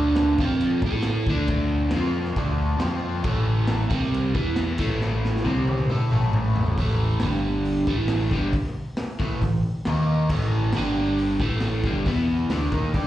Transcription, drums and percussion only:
0.16 snare loud
0.16 crash medium
0.38 kick loud
0.50 snare soft
0.61 crash medium
0.82 kick loud
1.03 snare loud
1.03 crash medium
1.27 kick loud
1.48 kick loud
1.48 crash medium
1.91 snare loud
1.91 crash medium
2.25 snare soft
2.36 kick loud
2.36 crash medium
2.80 snare loud
2.80 crash medium
3.24 kick loud
3.24 crash medium
3.67 snare loud
3.67 crash medium
3.91 kick loud
4.02 snare soft
4.14 crash medium
4.35 kick loud
4.56 snare loud
4.56 crash medium
4.78 kick loud
4.78 crash loud
5.01 snare medium
5.25 snare medium
5.36 snare medium
5.46 high tom medium
5.68 high tom medium
5.78 mid tom medium
5.90 mid tom medium
6.11 mid tom medium
6.22 mid tom medium
6.33 mid tom loud
6.56 floor tom loud
6.67 floor tom loud
6.78 kick loud
6.78 open hi-hat medium
6.88 snare soft
7.20 snare loud
7.20 open hi-hat medium
7.65 open hi-hat medium
7.87 kick loud
8.08 snare loud
8.08 open hi-hat medium
8.31 kick loud
8.53 kick loud
8.53 open hi-hat medium
8.64 snare soft
8.97 snare loud
8.97 open hi-hat medium
9.20 kick loud
9.42 kick medium
9.42 open hi-hat medium
9.85 snare loud
9.85 open hi-hat medium
10.29 kick loud
10.29 crash loud
10.41 snare soft
10.73 snare loud
10.73 open hi-hat medium
11.18 open hi-hat medium
11.40 kick loud
11.61 snare loud
11.61 open hi-hat medium
11.84 kick loud
12.06 kick loud
12.06 open hi-hat medium
12.18 snare soft
12.50 snare loud
12.50 open hi-hat medium
12.72 kick loud
12.94 kick loud
12.94 open hi-hat medium

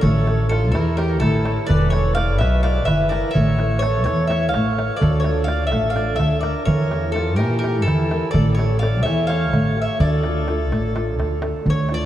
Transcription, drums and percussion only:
0.03 darbuka dum medium
0.27 darbuka tek medium
0.52 darbuka tek medium
0.75 darbuka tek medium
0.98 darbuka tek medium
1.22 darbuka tek medium
1.22 darbuka dum medium
1.45 darbuka tek medium
1.69 darbuka dum loud
1.93 darbuka tek medium
2.17 darbuka tek medium
2.41 darbuka tek medium
2.64 darbuka tek medium
2.88 darbuka tek medium
2.88 darbuka dum medium
3.12 darbuka tek medium
3.35 darbuka dum loud
3.59 darbuka tek medium
3.70 darbuka tek soft
3.82 darbuka tek medium
4.06 darbuka tek medium
4.18 darbuka tek soft
4.30 darbuka tek medium
4.42 darbuka tek soft
4.54 darbuka tek medium
4.66 darbuka tek soft
4.79 darbuka tek medium
5.01 darbuka dum loud
5.24 darbuka tek medium
5.48 darbuka tek medium
5.72 darbuka tek medium
5.96 darbuka tek medium
6.20 darbuka tek medium
6.20 darbuka dum medium
6.43 darbuka tek medium
6.67 darbuka dum medium
6.91 darbuka tek medium
7.16 darbuka tek medium
7.39 darbuka tek medium
7.64 darbuka tek medium
7.88 darbuka tek medium
7.88 darbuka dum medium
8.11 darbuka tek medium
8.35 darbuka dum medium
8.59 darbuka tek medium
8.83 darbuka tek medium
9.06 darbuka tek medium
9.30 darbuka tek medium
9.53 darbuka tek medium
9.53 darbuka dum medium
10.01 darbuka dum medium
10.13 darbuka tek soft
10.23 darbuka tek medium
10.48 darbuka tek medium
10.60 darbuka tek soft
10.72 darbuka tek medium
10.96 darbuka tek medium
11.20 darbuka tek medium
11.31 darbuka tek soft
11.42 darbuka tek medium
11.54 darbuka tek soft
11.66 darbuka dum medium
11.77 darbuka tek soft
11.89 darbuka tek medium

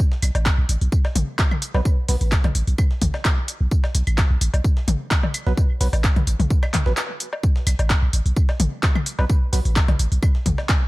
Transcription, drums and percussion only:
0.12 snare medium
0.22 snare soft
0.22 open hi-hat medium
0.22 tambourine medium
0.22 claves medium
0.35 open hi-hat soft
0.35 low woodblock medium
0.46 kick loud
0.46 snare loud
0.46 clap medium
0.46 tambourine medium
0.69 open hi-hat medium
0.69 tambourine medium
0.81 open hi-hat soft
0.92 kick loud
0.92 tambourine medium
1.05 snare medium
1.05 low woodblock medium
1.15 open hi-hat medium
1.15 mid tom medium
1.15 tambourine medium
1.39 kick loud
1.39 snare loud
1.39 clap medium
1.39 tambourine medium
1.51 mid tom medium
1.51 claves medium
1.62 open hi-hat medium
1.62 tambourine medium
1.74 snare soft
1.74 low woodblock medium
1.85 kick loud
1.85 tambourine medium
2.08 open hi-hat medium
2.21 open hi-hat soft
2.32 kick loud
2.32 snare loud
2.32 clap medium
2.32 tambourine medium
2.44 closed hi-hat soft
2.44 mid tom medium
2.44 low woodblock medium
2.55 open hi-hat medium
2.55 tambourine medium
2.67 open hi-hat soft
2.78 kick loud
2.78 tambourine medium
2.78 claves medium
2.91 snare soft
3.01 kick medium
3.01 open hi-hat medium
3.01 mid tom medium
3.01 tambourine medium
3.14 snare medium
3.14 low woodblock medium
3.25 kick loud
3.25 snare loud
3.25 clap medium
3.25 tambourine medium
3.48 open hi-hat medium
3.48 tambourine medium
3.71 kick loud
3.71 tambourine medium
3.84 snare medium
3.84 low woodblock medium
3.95 snare soft
3.95 open hi-hat medium
3.95 tambourine medium
4.07 open hi-hat soft
4.07 claves medium
4.18 kick loud
4.18 snare loud
4.18 clap medium
4.18 tambourine medium
4.41 open hi-hat medium
4.41 tambourine medium
4.54 open hi-hat soft
4.54 low woodblock medium
4.64 kick loud
4.64 tambourine medium
4.77 snare medium
4.88 open hi-hat medium
4.88 mid tom medium
4.88 tambourine medium
5.11 kick loud
5.11 snare loud
5.11 clap medium
5.11 tambourine medium
5.23 mid tom medium
5.23 low woodblock medium
5.34 open hi-hat medium
5.34 tambourine medium
5.34 claves medium
5.47 snare soft
5.57 kick loud
5.57 tambourine medium
5.81 open hi-hat medium
5.93 open hi-hat soft
5.93 low woodblock medium
6.04 kick loud
6.04 snare loud
6.04 clap medium
6.04 tambourine medium
6.16 closed hi-hat soft
6.16 mid tom medium
6.27 open hi-hat medium
6.27 tambourine medium
6.40 open hi-hat soft
6.40 mid tom medium
6.50 kick loud
6.50 tambourine medium
6.63 snare soft
6.63 claves medium
6.63 low woodblock medium
6.74 kick medium
6.74 clap medium
6.74 open hi-hat medium
6.74 mid tom loud
6.74 tambourine medium
6.86 snare medium
6.97 snare loud
6.97 clap medium
6.97 tambourine medium
7.20 open hi-hat medium
7.20 tambourine medium
7.33 low woodblock medium
7.43 kick loud
7.43 tambourine medium
7.56 snare medium
7.67 snare soft
7.67 open hi-hat medium
7.67 tambourine medium
7.67 claves medium
7.79 open hi-hat soft
7.79 low woodblock medium
7.90 kick loud
7.90 snare loud
7.90 clap medium
7.90 tambourine medium
8.13 open hi-hat medium
8.13 tambourine medium
8.26 open hi-hat soft
8.36 kick loud
8.36 tambourine medium
8.49 snare medium
8.49 low woodblock medium
8.60 open hi-hat medium
8.60 mid tom loud
8.60 tambourine medium
8.83 kick loud
8.83 snare loud
8.83 clap loud
8.83 tambourine medium
8.95 mid tom medium
8.95 claves medium
9.06 open hi-hat medium
9.06 tambourine medium
9.19 snare soft
9.19 low woodblock medium
9.29 kick loud
9.29 tambourine medium
9.53 open hi-hat medium
9.65 open hi-hat soft
9.76 kick loud
9.76 snare loud
9.76 clap medium
9.76 tambourine medium
9.88 closed hi-hat soft
9.88 mid tom medium
9.88 low woodblock medium
9.99 open hi-hat medium
9.99 tambourine medium
10.12 open hi-hat soft
10.22 kick loud
10.22 tambourine medium
10.22 claves medium
10.35 snare soft
10.46 kick medium
10.46 open hi-hat medium
10.46 mid tom loud
10.46 tambourine medium
10.58 snare medium
10.58 low woodblock medium
10.69 kick loud
10.69 snare loud
10.69 clap loud
10.69 tambourine medium

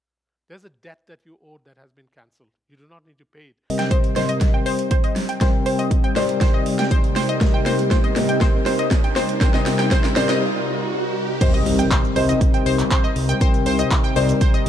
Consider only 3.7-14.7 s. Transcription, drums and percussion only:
3.79 snare soft
3.79 closed hi-hat medium
3.91 kick loud
3.91 closed hi-hat medium
4.04 closed hi-hat soft
4.16 snare soft
4.16 open hi-hat medium
4.29 closed hi-hat medium
4.41 kick loud
4.41 snare soft
4.41 closed hi-hat medium
4.66 open hi-hat medium
4.79 closed hi-hat medium
4.91 kick loud
4.91 closed hi-hat medium
5.04 closed hi-hat soft
5.16 snare medium
5.16 open hi-hat medium
5.29 closed hi-hat medium
5.41 kick loud
5.41 snare medium
5.41 closed hi-hat medium
5.66 open hi-hat loud
5.79 closed hi-hat soft
5.91 kick loud
5.91 closed hi-hat medium
6.04 closed hi-hat soft
6.16 snare medium
6.16 open hi-hat medium
6.29 closed hi-hat medium
6.41 kick loud
6.41 snare medium
6.41 closed hi-hat medium
6.66 open hi-hat loud
6.79 snare medium
6.79 closed hi-hat medium
6.91 kick loud
6.91 closed hi-hat medium
7.04 closed hi-hat soft
7.16 snare medium
7.16 open hi-hat medium
7.29 closed hi-hat medium
7.41 kick loud
7.41 snare medium
7.41 closed hi-hat medium
7.66 snare medium
7.66 open hi-hat loud
7.79 closed hi-hat soft
7.91 kick loud
7.91 snare medium
7.91 closed hi-hat medium
8.04 closed hi-hat soft
8.16 snare medium
8.16 open hi-hat loud
8.29 closed hi-hat soft
8.41 kick loud
8.41 snare medium
8.41 closed hi-hat medium
8.66 snare medium
8.66 open hi-hat loud
8.79 closed hi-hat medium
8.91 kick loud
8.91 snare medium
8.91 closed hi-hat medium
9.04 closed hi-hat soft
9.16 snare medium
9.16 open hi-hat medium
9.29 closed hi-hat medium
9.41 kick loud
9.41 snare medium
9.41 closed hi-hat medium
9.54 snare medium
9.54 closed hi-hat soft
9.66 snare medium
9.66 open hi-hat loud
9.79 snare medium
9.79 closed hi-hat soft
9.91 kick loud
9.91 snare medium
9.91 closed hi-hat medium
10.04 snare medium
10.04 closed hi-hat soft
10.16 snare loud
10.16 open hi-hat loud
10.29 snare medium
10.29 closed hi-hat soft
11.41 kick loud
11.41 closed hi-hat medium
11.41 crash loud
11.41 shaker medium
11.54 closed hi-hat soft
11.54 shaker soft
11.66 open hi-hat loud
11.79 closed hi-hat medium
11.79 shaker medium
11.91 kick loud
11.91 clap loud
11.91 closed hi-hat medium
11.91 shaker medium
12.04 shaker soft
12.16 open hi-hat medium
12.29 closed hi-hat medium
12.29 shaker medium
12.41 kick loud
12.41 closed hi-hat medium
12.41 shaker medium
12.54 closed hi-hat soft
12.54 shaker soft
12.66 open hi-hat loud
12.79 clap soft
12.79 closed hi-hat medium
12.79 shaker medium
12.91 kick loud
12.91 clap loud
12.91 closed hi-hat medium
12.91 shaker medium
13.04 shaker soft
13.16 open hi-hat medium
13.29 closed hi-hat medium
13.29 shaker medium
13.41 kick loud
13.41 closed hi-hat medium
13.41 shaker medium
13.54 closed hi-hat soft
13.54 shaker soft
13.66 open hi-hat loud
13.79 closed hi-hat medium
13.79 shaker medium
13.91 kick loud
13.91 clap loud
13.91 closed hi-hat medium
13.91 shaker medium
14.04 shaker soft
14.16 open hi-hat loud
14.29 closed hi-hat medium
14.29 shaker medium
14.41 kick loud
14.41 closed hi-hat medium
14.41 shaker medium
14.54 closed hi-hat soft
14.54 shaker soft

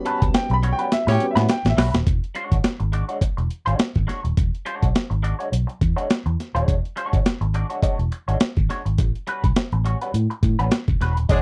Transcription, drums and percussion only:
0.06 closed hi-hat medium
0.22 kick loud
0.22 closed hi-hat medium
0.34 snare loud
0.34 closed hi-hat medium
0.50 closed hi-hat soft
0.63 closed hi-hat medium
0.79 closed hi-hat medium
0.92 snare medium
0.92 closed hi-hat loud
1.08 snare medium
1.08 closed hi-hat soft
1.20 closed hi-hat medium
1.37 snare medium
1.37 closed hi-hat medium
1.49 snare loud
1.49 closed hi-hat medium
1.65 snare medium
1.65 closed hi-hat soft
1.78 snare loud
1.78 open hi-hat medium
1.94 snare loud
1.94 closed hi-hat medium
2.07 kick loud
2.07 closed hi-hat medium
2.24 closed hi-hat soft
2.35 closed hi-hat medium
2.52 kick medium
2.52 closed hi-hat medium
2.64 snare loud
2.64 closed hi-hat medium
2.80 closed hi-hat soft
2.93 closed hi-hat medium
3.09 closed hi-hat soft
3.21 kick medium
3.21 closed hi-hat loud
3.38 closed hi-hat soft
3.50 closed hi-hat medium
3.67 closed hi-hat soft
3.79 snare loud
3.79 closed hi-hat medium
3.95 kick medium
3.95 closed hi-hat soft
4.09 snare soft
4.09 closed hi-hat medium
4.25 closed hi-hat soft
4.37 kick loud
4.37 closed hi-hat medium
4.55 closed hi-hat soft
4.66 closed hi-hat medium
4.83 kick medium
4.83 closed hi-hat soft
4.95 snare loud
4.95 closed hi-hat medium
5.11 closed hi-hat soft
5.24 closed hi-hat medium
5.40 closed hi-hat soft
5.53 closed hi-hat loud
5.69 closed hi-hat soft
5.81 kick medium
5.81 closed hi-hat medium
5.98 closed hi-hat medium
6.10 snare loud
6.10 closed hi-hat medium
6.26 closed hi-hat soft
6.40 snare soft
6.40 closed hi-hat medium
6.56 closed hi-hat soft
6.68 kick loud
6.68 closed hi-hat medium
6.85 closed hi-hat soft
6.97 closed hi-hat medium
7.13 kick medium
7.13 closed hi-hat soft
7.26 snare loud
7.26 closed hi-hat medium
7.41 closed hi-hat soft
7.54 closed hi-hat medium
7.70 closed hi-hat soft
7.83 kick loud
7.83 closed hi-hat loud
7.99 closed hi-hat soft
8.12 closed hi-hat medium
8.29 closed hi-hat medium
8.40 snare loud
8.40 closed hi-hat medium
8.57 kick medium
8.57 closed hi-hat soft
8.70 snare soft
8.70 closed hi-hat medium
8.86 closed hi-hat medium
8.98 kick loud
8.98 closed hi-hat medium
9.15 closed hi-hat soft
9.27 closed hi-hat medium
9.44 kick medium
9.44 closed hi-hat soft
9.56 snare loud
9.56 closed hi-hat medium
9.72 closed hi-hat soft
9.86 closed hi-hat medium
10.01 closed hi-hat medium
10.14 closed hi-hat loud
10.31 closed hi-hat soft
10.43 kick medium
10.43 closed hi-hat medium
10.60 closed hi-hat medium
10.71 snare loud
10.71 closed hi-hat medium
10.88 kick medium
10.88 closed hi-hat soft
11.01 snare soft
11.01 closed hi-hat medium
11.17 closed hi-hat medium
11.29 kick loud
11.29 closed hi-hat loud

